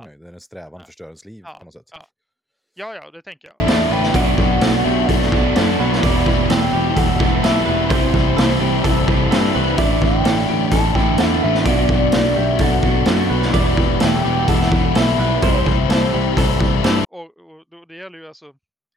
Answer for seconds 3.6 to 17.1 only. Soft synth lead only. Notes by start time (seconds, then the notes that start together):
Already playing: E5
3.92 G5
4.14 F#5
4.85 E5
5.07 D5
6.50 G5
6.98 F#5
7.44 E5
7.91 C5
9.77 E5
10.03 G5
10.72 A5
10.95 G5
11.20 F#5
11.43 E5
11.68 D5
12.37 E5
12.61 F#5
14.02 G5
14.48 F#5
14.97 E5
15.45 C5